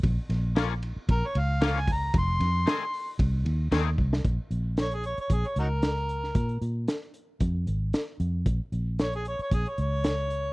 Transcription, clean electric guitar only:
X:1
M:4/4
L:1/8
Q:"Swing 16ths" 1/4=114
K:Bbm
V:1 name="Clean electric guitar"
z2 [F,B,DF] z3 [F,B,DF] z | z2 [E,=A,C^G] z3 [E,A,CG] z | z8 | z8 |
z8 |]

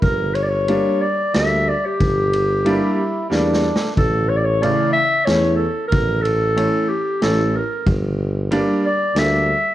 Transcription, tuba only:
X:1
M:3/4
L:1/8
Q:1/4=92
K:none
V:1 name="Tuba" clef=bass
G,,,4 D,,2 | G,,,4 E,,2 | A,,,4 E,,2 | A,,,4 A,,,2 |
G,,,4 D,,2 |]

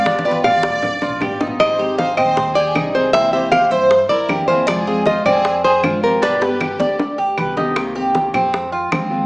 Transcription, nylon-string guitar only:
X:1
M:4/4
L:1/8
Q:1/4=156
K:Cm
V:1 name="Nylon-string guitar"
f d f4- f z | e2 f e2 d2 c | =e e f e2 d2 c | d2 e d2 c2 B |
=B6 z2 | z8 |]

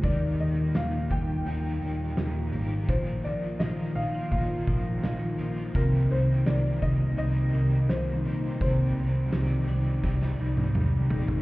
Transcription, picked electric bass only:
X:1
M:4/4
L:1/8
Q:1/4=84
K:Cm
V:1 name="Picked electric bass" clef=bass
E,, E,, E,, E,, E,, E,, E,, A,,, | B,,, B,,, B,,, B,,, B,,, B,,, B,,, B,,, | C,, C,, C,, C,, C,, C,, C,, B,,, | C,, C,, C,, C,, C,, C,, C,, B,,, |]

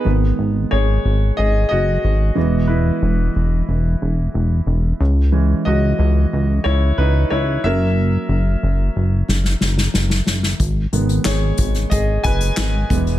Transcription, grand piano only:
X:1
M:4/4
L:1/8
Q:1/4=91
K:G#m
V:1 name="Grand piano"
z2 [Gc]2 [Gd] [Fd]3 | [EB]2 z6 | z [Fd]3 [Ec] [DB] [Ec] [Ae]- | [Ae]4- [Ae] z3 |
z2 [Gc]2 [Gd] [Bg]3 |]
V:2 name="Grand piano" clef=bass
[D,G,B,]6- [D,G,B,] [E,G,B,]- | [E,G,B,]6- [E,G,B,] z | [E,G,C] z6 [F,A,C]- | [F,A,C]6- [F,A,C] z |
z [D,G,B,]6 [E,G,B,] |]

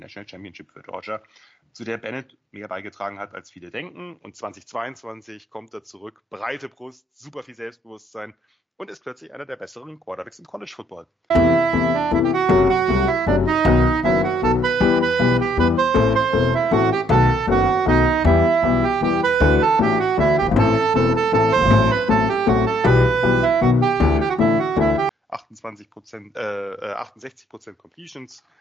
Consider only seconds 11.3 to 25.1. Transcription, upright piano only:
X:1
M:3/4
L:1/16
Q:1/4=156
K:Em
V:1 name="Upright piano" clef=bass
[E,,C,E,A,E]2 z2 [E,,C,E,A,E]2 z2 [E,,C,E,A,E]2 z2 | [F,,C,F,A,F]2 z2 [C,,C,F,A,F]2 z2 [F,,C,F,A,F]2 z2 | [B,,,B,,^D,F,B,F]2 z2 [F,,,F,,D,F,B,F]2 z2 [B,,,B,,D,F,B,F]2 z2 | [E,,E,G,B,G]2 z2 [B,,,B,,E,G,B,G]2 z2 [E,,E,G,B,G]2 z2 |
[A,,,A,,E,A,CA]2 z2 [E,,,E,,E,A,CA]2 z2 [A,,,A,,E,A,CA]2 z2 | [B,,,B,,^D,A,B,F]2 z2 [F,,,F,,D,A,B,F]2 z2 [B,,,B,,D,A,B,F]2 z2 | [E,,E,G,B,G]2 z2 [B,,,B,,E,G,B,G]2 z2 [E,,E,G,B,G]2 z2 | [D,,D,E,A,DF]2 z2 [A,,,A,,E,A,DF]2 z2 [D,,D,E,A,DF]2 z/2 F,,,/2 G,,,/2 ^G,,,/2 |
[A,,,A,,E,A,CA]2 z2 [E,,,E,,E,A,CA]2 z2 [A,,,A,,E,A,CA]2 z/2 F,,,/2 G,,,/2 ^G,,,/2 | [A,,,A,,F,A,CA]2 z2 [A,,,A,,F,A,CA]2 z2 [A,,,A,,F,A,CA]2 z2 | [B,,,B,,E,G,B,G]2 z2 [B,,,B,,E,G,B,G]2 z2 [B,,,B,,^D,F,B,F]2 z2 | [D,,D,E,A,E]2 z2 [A,,,A,,D,E,A,E]2 z2 [D,,D,E,A,E]2 z2 |]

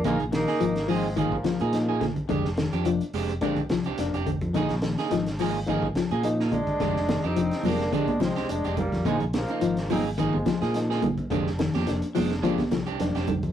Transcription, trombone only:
X:1
M:4/4
L:1/16
Q:"Swing 16ths" 1/4=106
K:Fdor
V:1 name="Trombone"
B,2 E4 C2 B,6 z2 | z16 | z12 z2 D2- | D3 E3 D2 D2 C2 D2 B,2 |
A,2 B,4 E2 A,6 z2 | z16 |]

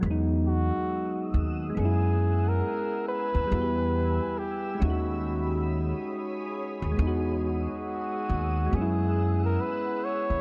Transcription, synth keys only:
X:1
M:4/4
L:1/8
Q:"Swing 16ths" 1/4=69
K:Elyd
V:1 name="Synth keys"
[F,G,B,D]4 [G,B,CE]4 | [=G,B,EF=G]3 [^G,CDF]4- [G,CDF] | [G,B,DF]4 [G,B,CE]4 |]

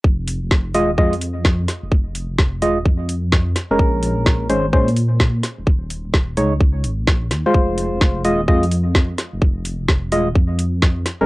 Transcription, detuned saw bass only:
X:1
M:4/4
L:1/16
Q:"Swing 16ths" 1/4=128
K:Fm
V:1 name="Detuned saw bass" clef=bass
F,,,3 F,,,3 E,,,2 F,,6 z F,,, | F,,,3 F,,,3 E,,,2 F,,6 z F,,, | B,,,3 B,,,3 A,,,2 B,,6 z E,,, | E,,,3 E,,,3 D,,4 A,,, B,,,3 E,, z |
F,,,3 F,,,3 E,,,2 F,,6 z F,,, | F,,,3 F,,,3 E,,,2 F,,6 z F,,, |]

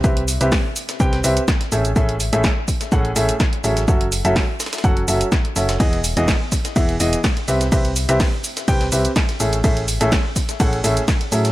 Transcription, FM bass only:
X:1
M:4/4
L:1/16
Q:"Swing 16ths" 1/4=125
K:Alyd
V:1 name="FM bass" clef=bass
=C,,3 C,, z4 C,,2 C,, z3 A,,,2 | A,,,3 A,,, z4 A,,,2 A,,, z3 A,,,2 | F,,,3 F,,, z4 F,,,2 F,,, z3 F,,,2 | E,,,3 E,,, z4 E,,,2 E,,, z3 =C,,2 |
=C,,3 C,, z4 C,,2 C,, z3 A,,,2 | A,,,3 A,,, z4 A,,,2 A,,, z3 A,,2 |]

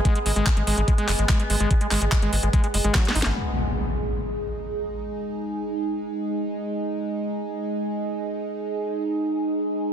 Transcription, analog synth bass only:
X:1
M:4/4
L:1/16
Q:1/4=145
K:G#m
V:1 name="Analog synth bass" clef=bass
z2 G,,, G,,, z G,,, G,,, G,,, z2 F,,, G,,, z2 G,,, G,,, | z2 G,,, G,,, z G,,, G,,, G,,, z2 F,,, G,,, z2 G,,, G,,, | z16 | z16 |
z16 | z16 |]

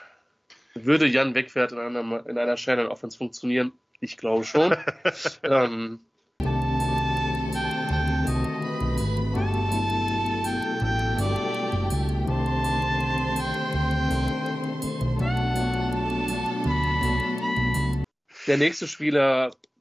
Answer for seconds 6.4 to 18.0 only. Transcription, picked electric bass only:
X:1
M:4/4
L:1/16
Q:1/4=82
K:Clyd
V:1 name="Picked electric bass" clef=bass
C,,6- C,, z D,,2 C,, z2 B,,, _A,,,2 | G,,,6- G,,, z A,,,2 G,,, z2 F,,, ^C,,2 | C,,6- C,, z D,,2 C,, z4 B,,, | B,,,6- B,,, z D,,2 C,, z2 B,,, ^C,,2 |]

